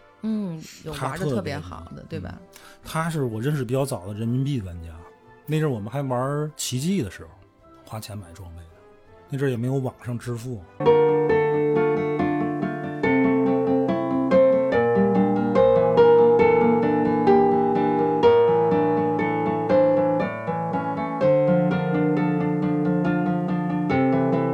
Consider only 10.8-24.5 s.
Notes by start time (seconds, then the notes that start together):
Already playing: D3
10.85 A3 F4 A#4
11.08 D4
11.29 A3 A4
11.54 D4
11.75 A3 F4
11.97 A3
12.19 D4 F4
12.40 A3
12.62 A3 F4
12.83 D4
13.03 C3 A4
13.24 A3
13.46 A3 C4
13.67 C4
13.88 A3 E4
14.10 C4
14.31 A3 C4 C5
14.52 A3
14.72 A#2 D5
14.95 G3
15.15 G3 D4
15.36 A#3
15.55 A#2 C5
15.75 E3
15.97 E3 D4 A#4
16.18 A#3
16.39 E3 A4
16.61 A#3
16.82 E3 D4
17.05 E3
17.27 A#3 G4
17.51 E3
17.75 E3 D4
17.98 A#3
18.23 A2 A#4
18.47 E3
18.71 E3 D4
18.97 A3
19.19 E3 A4
19.46 A3
19.69 E3 D4 C5
19.97 E3
20.20 A2 D5
20.47 E3
20.73 E3 C#4
20.97 A3
21.21 D3 C5
21.47 F3
21.71 F3 D4 A#4
21.94 D4
22.16 F3 A4
22.40 D4
22.62 F3 D4
22.85 F3
23.04 D4 F4
23.26 F3
23.48 F3 D4
23.70 D4
23.89 C3 A4
24.12 E3
24.32 E3 E4